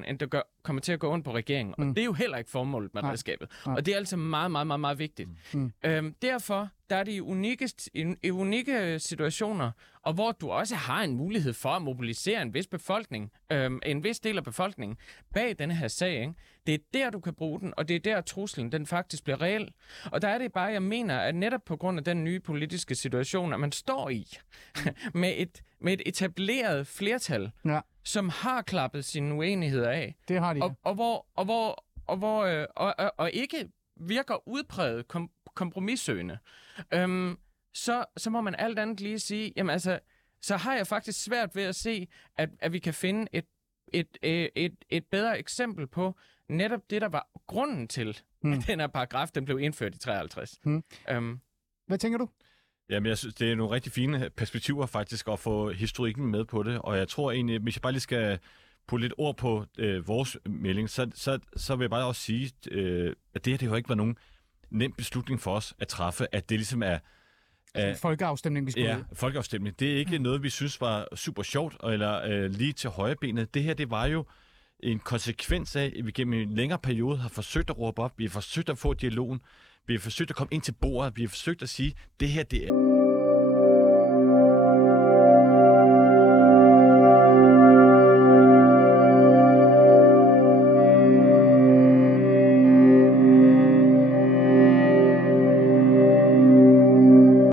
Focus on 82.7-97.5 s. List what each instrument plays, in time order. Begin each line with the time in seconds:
Already playing: ambient pad C4 G4 D5 D#5
82.80 ambient pad F5
90.74 cello G3
90.88 ambient pad D#5
91.22 cello D#3
91.68 cello F3
92.17 cello G3
92.64 cello F3
93.10 cello D#3
94.03 cello F3
95.43 cello D#3